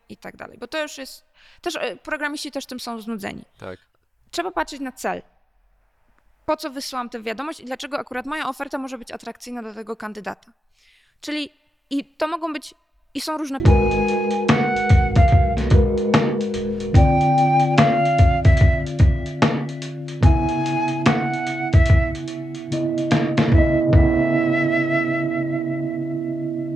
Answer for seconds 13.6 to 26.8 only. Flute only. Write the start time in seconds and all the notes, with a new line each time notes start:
13.67 G#5
14.49 F#5
15.16 F5
16.95 G5
17.77 F5
18.44 E5
20.24 G#5
21.06 F#5
21.73 E5
23.53 E5
23.94 E5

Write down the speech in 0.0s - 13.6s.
i tak dalej. Bo to już jest, też e, programiści też tym są znudzeni. Tak. trzeba patrzeć na cel. Po co wysyłam tę wiadomość i dlaczego akurat moja oferta może być atrakcyjna dla tego kandydata. Czyli i to mogą być, i są różne